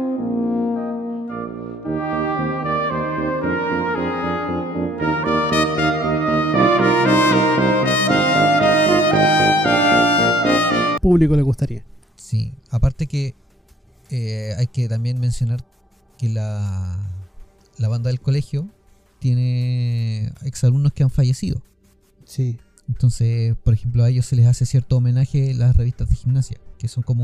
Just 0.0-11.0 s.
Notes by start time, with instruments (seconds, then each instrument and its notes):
Already playing: french horn C4
0.18 tuba A#1, french horn A#3
0.74 trombone A#3, flugelhorn D#5, trumpet G5
1.28 tuba A#1, trombone A#3, flugelhorn D5, trumpet F5
1.85 tuba D#2, french horn D#4, trombone D#4, trumpet G4, flugelhorn G4
2.12 tuba D#2, french horn D#4
2.37 tuba D#2, trombone C4, french horn D#4
2.63 tuba D#2, trombone A#3, french horn D#4, flugelhorn D5, trumpet D5
2.89 tuba D#2, french horn D#4, trombone D#4, flugelhorn C5, trumpet C5
3.17 tuba D#2, trombone C4, french horn D#4
3.42 tuba F2, french horn D4, trombone D4, trumpet A#4, flugelhorn A#4
3.70 tuba F2, trombone A#3, french horn D4
3.95 tuba F2, trombone C4, french horn D4, flugelhorn G#4, trumpet G#4
4.23 tuba F2, trombone D4, french horn D4
4.48 tuba F2, trombone C4, french horn D4
4.74 tuba F2, trombone A#3, french horn D4
4.99 tuba D#2, french horn D#4, flugelhorn A#4, trumpet A#4
5.24 tuba D#2, french horn D#4, flugelhorn D5, trumpet D5
5.50 tuba D#2, french horn D#4, flugelhorn D#5, trumpet D#5
5.76 tuba D#2, french horn D#4, flugelhorn F5, trumpet F5
6.01 tuba D#2, trombone D#4, french horn D#4, flugelhorn D#5, trumpet D#5
6.27 tuba D#2, french horn D#4
6.53 tuba C2, french horn D#4, trombone F4, flugelhorn D5, trumpet D5
6.79 tuba C2, french horn D#4, flugelhorn A#4, trumpet A#4
7.05 tuba C2, trombone D#4, french horn D#4, flugelhorn C5, trumpet C5
7.30 tuba C2, french horn D#4, flugelhorn A#4, trumpet A#4
7.56 tuba C2, french horn D#4, trombone D#4, flugelhorn C5, trumpet C5
7.83 tuba C2, french horn D#4, flugelhorn D#5, trumpet D#5
8.08 tuba G#1, trombone C4, french horn D#4, flugelhorn F5, trumpet F5
8.34 tuba G#1, trombone D4, french horn D#4
8.60 tuba G#1, french horn D#4, trombone D#4, flugelhorn D#5, trumpet D#5
8.85 tuba G#1, french horn D#4, trombone F4
9.11 tuba G#1, french horn D#4, trombone D#4, flugelhorn G5, trumpet G5
9.38 tuba G#1, french horn D#4
9.65 tuba A#1, french horn D4, trombone D4, trumpet F5, flugelhorn F5
9.91 tuba A#1, french horn D4
10.18 tuba A#1, trombone A#3, french horn D4
10.44 tuba A#1, trombone C4, french horn D4, flugelhorn D#5, trumpet D#5
10.70 tuba A#1, french horn D4, trombone D4, flugelhorn D5, trumpet D5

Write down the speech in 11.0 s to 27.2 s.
público le gustaría. Sí, aparte que eh, hay que también mencionar que la, la banda del colegio tiene exalumnos que han fallecido. Sí. Entonces, por ejemplo, a ellos se les hace cierto homenaje en las revistas de gimnasia, que son como